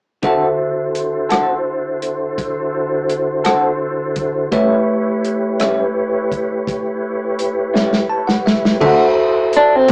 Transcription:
0.22 D3 C4 E4 F#4 A4 C5 E5, kick, closed hi-hat
0.95 closed hi-hat
1.29 D3 C4 F#4 A4, cross-stick, closed hi-hat
2.02 closed hi-hat
2.38 kick, closed hi-hat
3.10 closed hi-hat
3.44 D3 C4 F#4 A4, cross-stick, closed hi-hat
4.16 kick, closed hi-hat
4.52 A2 G3 A3 C#4 E4 G4 B4 C#5 E5, kick, closed hi-hat
5.25 closed hi-hat
5.60 A2 G3 C#4 E4, cross-stick, closed hi-hat
6.32 kick, closed hi-hat
6.67 kick, closed hi-hat
7.39 closed hi-hat
7.74 A2 G3 C#4 E4, snare
7.93 snare
8.10 A5
8.27 F#5, snare
8.46 E5, snare
8.65 snare
8.80 D3 A3 C4 E4 F#4 A4 C5 E5, kick, crash
9.53 D4, closed hi-hat
9.76 C4

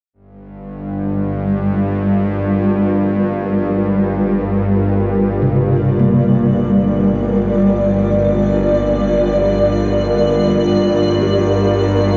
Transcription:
0.13 G1 G2 G3
1.26 F4
1.80 A#4
5.15 D5
5.42 C3
5.99 G3 A#3
10.05 A#4
11.21 G4

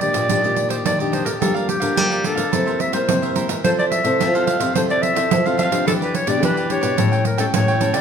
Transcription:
Already playing: A#2 G4 D5 D#5
0.01 A#3 D4 G4 D5, pandeiro
0.13 A#2 G4 D5 D#5, pandeiro
0.29 A#2 D#3 A#3 D4 G4 D5 D#5, pandeiro
0.43 A#3 D4 G4 D5 D#5, pandeiro
0.56 muted cavaquinho stroke, pandeiro
0.69 G4 C5 D5 D#5, pandeiro
0.86 A#2 D#3 D5, pandeiro
0.99 A#3 D4 G4 D5 D#5, pandeiro
1.12 D4 G4 C5 D5 D#5, pandeiro
1.25 D3 G4 A#4 D5 D#5, pandeiro
1.40 G2 F3 G3 A#3 D4 G4 A4 A#4 D5 F5, pandeiro
1.54 A#4 D5 F5, pandeiro
1.68 G4, muted cavaquinho stroke, pandeiro
1.80 D3 F3 A#3 D4 A#4 D5 F5, pandeiro
1.96 D3 G3 G4 A#4 D5 F5, pandeiro
2.10 A#4 D5 F5, pandeiro
2.24 F3 A#3 D4 A4, pandeiro
2.35 D3 A#4 D5 F5, pandeiro
2.51 C3 G3 A#3 E4 A#4 C5 E5, pandeiro
2.66 A#4 C5 E5, pandeiro
2.79 E5, muted cavaquinho stroke, pandeiro
2.92 G3 A#3 E4 A#4 C5 E5, pandeiro
3.08 G2 C3, pandeiro
3.22 A#4 C5 E5, pandeiro
3.35 G3 A#3 E4 A#4 C5 E5, pandeiro
3.48 E3 A#4 C5 E5, pandeiro
3.64 F3 C4 E4 F4 A4 C5 E5, pandeiro
3.79 A4 C5 D5 E5, pandeiro
3.91 E5, muted cavaquinho stroke, pandeiro
4.04 C3 C4 E4 A4 C5 E5, pandeiro
4.20 C3 F3 F4 A4 C5 E5, pandeiro
4.34 C4 E4 A4 C5 E5 F5, pandeiro
4.46 F5, pandeiro
4.60 C3 A4 C5 E5, pandeiro
4.75 C3 F3 C4 E4 F4 A4 C5 E5, pandeiro
4.89 A4 C5 D5 E5, pandeiro
5.02 E5, muted cavaquinho stroke, pandeiro
5.15 C4 E4 A4 C5 E5, pandeiro
5.31 C3 F3, pandeiro
5.46 C4 E4 A4 C5 E5 F5, pandeiro
5.57 F4 A4 C5 E5 F5, pandeiro
5.71 F3 B3 D4 G4 A4 C5 E5, pandeiro
5.86 E3 E4 G4 A4 B4 D5, pandeiro
6.01 G4 B4 D5, pandeiro
6.14 C#5, muted cavaquinho stroke, pandeiro
6.27 B2 B3 D4 G4 B4 D5, pandeiro
6.42 B2 E3 E4 G4 B4 D5, pandeiro
6.56 G4 B4 D5, pandeiro
6.70 B3 D4 G4 C#5, pandeiro
6.81 B2 G4 B4 D5, pandeiro
6.97 A2 G3 C#4 E4 A4 C#5 G5, pandeiro
7.12 A4 C#5 G5, pandeiro
7.25 A#4, muted cavaquinho stroke, pandeiro
7.38 G3 C#4 E4 A4 C#5 G5, pandeiro
7.54 A2 E3 C#5, pandeiro
7.68 A4 C#5 G5, pandeiro
7.80 G3 C#4 E4 A4 C#5 G5, pandeiro
7.93 C#3 A4 C#5 D5 G5, pandeiro

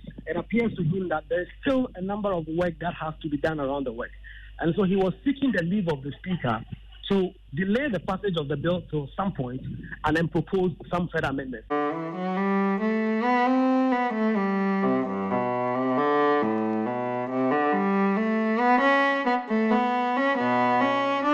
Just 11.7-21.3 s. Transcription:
Already playing: D3
11.92 E3
12.15 F#3
12.37 G3
12.81 A3
13.24 B3
13.47 C4
13.92 B3
14.13 A3
14.36 G3
14.83 C3
15.07 G2
15.31 B2
15.75 C3
15.98 D3
16.42 A2
16.86 B2
17.30 C3
17.51 D3
17.73 G3
18.17 A3
18.60 B3
18.81 C#4
19.26 B3
19.48 A3
19.71 B3
20.17 C#4
20.38 B2 B3
20.81 C#4
21.25 D4

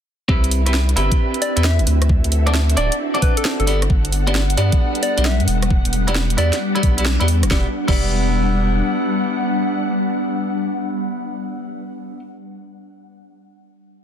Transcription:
0.28 C2 C4 D4 E4 G4 B4 E5, kick
0.44 closed hi-hat
0.51 open hi-hat
0.66 C4 E4 G4 B4 E5, cross-stick, closed hi-hat
0.74 snare
0.89 closed hi-hat
0.96 G1 C4 E4 G4 B4 E5, open hi-hat
1.12 kick, closed hi-hat
1.34 closed hi-hat
1.42 D5, open hi-hat
1.56 E2 C4 E4 G4 B4 E5, closed hi-hat
1.64 E5, snare
1.79 G1, closed hi-hat
1.87 D2 C4 D4 E4 F#4 A4, open hi-hat
2.02 cross-stick, closed hi-hat
2.09 kick
2.24 D2, closed hi-hat
2.32 open hi-hat
2.46 C4 D4 F#4 A4 D5, cross-stick, closed hi-hat
2.54 snare
2.70 F#5, closed hi-hat
2.77 D1 C4 D4 F#4 A4 D5, open hi-hat
2.92 closed hi-hat
3.14 C4 D4 F#4 A4 D5, closed hi-hat
3.22 B4, kick, open hi-hat
3.37 A4, closed hi-hat
3.45 snare
3.60 G1 A4, closed hi-hat
3.67 B3 D4 F#4 G4 A4 D5 F#5, open hi-hat
3.82 G3, cross-stick, closed hi-hat
3.90 G1, kick
4.05 closed hi-hat
4.12 open hi-hat
4.27 B3 D4 F#4 G4 D5, cross-stick, closed hi-hat
4.35 snare
4.50 closed hi-hat
4.57 G2 B3 D4 F#4 G4 D5, open hi-hat
4.72 kick, closed hi-hat
4.95 closed hi-hat
5.03 D5, open hi-hat
5.17 B1 B3 D4 F#4 G4 D5, closed hi-hat
5.25 E5, snare
5.40 G2, closed hi-hat
5.48 E1, open hi-hat
5.63 cross-stick, closed hi-hat
5.70 D4 G4, kick
5.85 E1, closed hi-hat
5.93 open hi-hat
6.07 B3 E4 F#4 G4 D5, cross-stick, closed hi-hat
6.15 snare
6.30 closed hi-hat
6.37 E2 B3 E4 F#4 G4 D5, open hi-hat
6.53 snare, closed hi-hat
6.75 B3 E4 F#4 G4 D5, closed hi-hat
6.83 B1, kick, open hi-hat
6.97 B3 E4 F#4 G4 D5, closed hi-hat
7.06 snare
7.20 E2 B3 E4 F#4 G4 D5, closed hi-hat
7.28 open hi-hat
7.43 E1, cross-stick, closed hi-hat
7.51 E1 G3 B3 D4 E4 F#4 G4 D5 F#5, kick, snare
7.60 G3
7.67 F#5
7.88 E1 B3 E4 F#4 G4 D5, kick, crash

